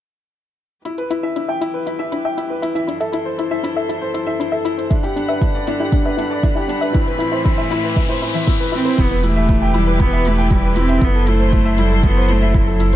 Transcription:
0.84 E2 E3 E4 G4 B4, closed hi-hat
0.98 B4, closed hi-hat
1.10 E4, closed hi-hat
1.23 E4 E5
1.36 D4 E4, closed hi-hat
1.49 E5 G5
1.61 E4, closed hi-hat
1.74 B4
1.86 E4, closed hi-hat
1.99 E4 E5
2.12 D4 E4, closed hi-hat
2.25 E5 G5
2.37 E4, closed hi-hat
2.50 B4
2.62 E4, closed hi-hat
2.75 E4 E5, closed hi-hat
2.87 F#2 D4 E4 A4 C5, closed hi-hat
3.00 A4 E5, closed hi-hat
3.12 E4, closed hi-hat
3.25 C5
3.38 E4, closed hi-hat
3.51 E4 E5
3.63 D4 E4, closed hi-hat
3.76 A4 E5
3.89 E4, closed hi-hat
4.01 C5
4.14 E4, closed hi-hat
4.27 E4 E5
4.40 D4 E4, closed hi-hat
4.52 A4 E5
4.65 E4, closed hi-hat
4.78 C5, closed hi-hat
4.89 G2 D3 D4 E4 F#5 B5, kick, closed hi-hat, riser
5.03 E4 G4, closed hi-hat
5.16 D4, closed hi-hat
5.29 B4 E5
5.41 D4 E4, kick, closed hi-hat
5.55 D5
5.67 D4 E4, closed hi-hat
5.80 E4 G4
5.92 D4, kick, closed hi-hat
6.05 B4 E5
6.17 D4 E4, closed hi-hat
6.31 D5
6.43 D4 E4, kick, closed hi-hat
6.55 E4 G4
6.68 D4, closed hi-hat
6.81 B4 E5, closed hi-hat
6.93 A2 E3 C4 E4, kick, closed hi-hat
7.07 B4, closed hi-hat
7.19 E4, closed hi-hat
7.32 E4 C5
7.45 D4 E4, kick, closed hi-hat
7.58 E5
7.71 E4, closed hi-hat
7.84 B4
7.96 E4, kick, closed hi-hat
8.09 E4 C5
8.22 E4, closed hi-hat
8.34 E3 E5
8.47 B3 E4, kick, closed hi-hat
8.60 B4
8.72 C4 E4, closed hi-hat
8.85 B4 C5, closed hi-hat
8.98 E1 E3 B3 E4 G4 B4, kick, closed hi-hat
9.11 B4, closed hi-hat
9.23 A3 E4, closed hi-hat
9.36 E5
9.49 E4, kick, closed hi-hat
9.62 G5
9.74 G3 E4, closed hi-hat
9.87 B4
9.99 B3 E4, kick, closed hi-hat
10.13 E5
10.25 A3 E4, closed hi-hat
10.38 G5
10.51 G3 E4, kick, closed hi-hat
10.64 B4
10.76 C4 E4, closed hi-hat
10.89 E5, closed hi-hat
11.02 F#1 F#3 B3 E4 A4 C5, kick, closed hi-hat
11.15 A4, closed hi-hat
11.27 A3 E4, closed hi-hat
11.40 C5
11.53 E4, kick, closed hi-hat
11.65 E5
11.78 G3 E4, closed hi-hat
11.91 A4
12.03 B3 E4, kick, closed hi-hat
12.17 C5
12.29 A3 E4, closed hi-hat
12.42 E5
12.54 F#3 E4, kick, closed hi-hat
12.67 A4
12.80 E4, closed hi-hat

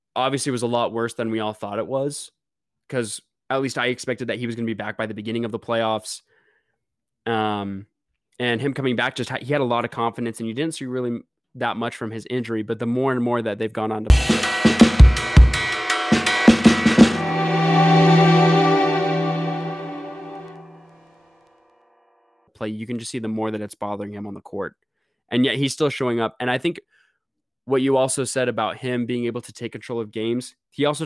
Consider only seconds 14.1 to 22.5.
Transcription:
14.29 snare
14.43 ride
14.65 snare
14.79 snare, ride
15.00 kick
15.16 ride
15.37 kick
15.53 ride
15.72 ride
15.90 ride
16.12 snare
16.26 ride
16.48 snare
16.64 snare, ride
16.85 snare
17.00 E3 D4 F#4 G4, snare

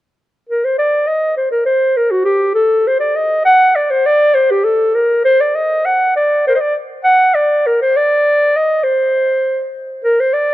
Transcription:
0.49 A#4
0.64 C5
0.78 D5
1.07 D#5
1.37 C5
1.51 A#4
1.65 C5
1.97 A#4
2.11 F#4
2.24 G4
2.55 A4
2.88 C5
3.00 D5
3.16 D#5
3.45 F#5
3.76 D5
3.90 C5
4.06 D5
4.34 C5
4.51 G4
4.64 A4
4.95 A#4
5.25 C5
5.40 D5
5.55 D#5
5.85 F#5
6.16 D5
6.47 A#4 C5
6.55 C5 D#5
6.61 D5
7.04 F#5
7.35 D5
7.66 A#4
7.82 C5
7.96 D5
8.56 D#5
8.84 C5
10.04 A#4
10.20 C5
10.33 D5

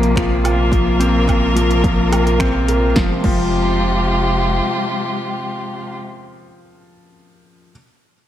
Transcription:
Already playing: A#1 C3 F3 A#3 C4 F4
0.03 closed hi-hat
0.16 F3, finger snap, kick, closed hi-hat
0.44 F4, closed hi-hat, low woodblock
0.49 A#4
0.71 F3, kick, closed hi-hat
1.00 C4, closed hi-hat
1.27 F3, kick, closed hi-hat, low woodblock
1.55 F3, closed hi-hat
1.71 closed hi-hat
1.84 F3, kick, closed hi-hat
2.12 A#4, closed hi-hat, low woodblock
2.27 closed hi-hat
2.40 C4, finger snap, kick, closed hi-hat
2.68 A#4, closed hi-hat
2.95 F1 C3 F3, kick, snare
3.05 G#3
3.12 F4
3.22 F1 F3 G4, kick, crash

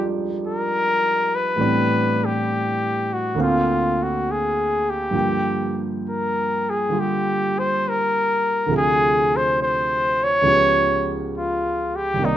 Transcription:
Already playing: F2 F3 G3 G#3 D4 D#4 F4 G4
0.46 A#4
1.35 B4
1.56 A2 E3 G3 B3 C4
1.61 D4
2.25 G4
3.13 F#4
3.34 D2 D3 A#3
3.39 C4 F5
3.43 F4
4.03 F#4
4.31 G#4
4.90 G4
5.11 G2 D3 F3 A#3
5.16 G5
6.08 A#4
6.70 G#4
6.89 D3 G3 F4
7.00 G4
7.59 C5
7.89 A#4
8.66 D2 C3 D3 F3
8.71 G#4
8.77 G#4
9.36 C5
9.62 C5
10.23 C#5
10.42 C#2 C#3 F3 B3
10.46 G4
11.37 F4
11.96 G4
12.14 C2 C3
12.19 D#3 A#3
12.24 D#4 D5

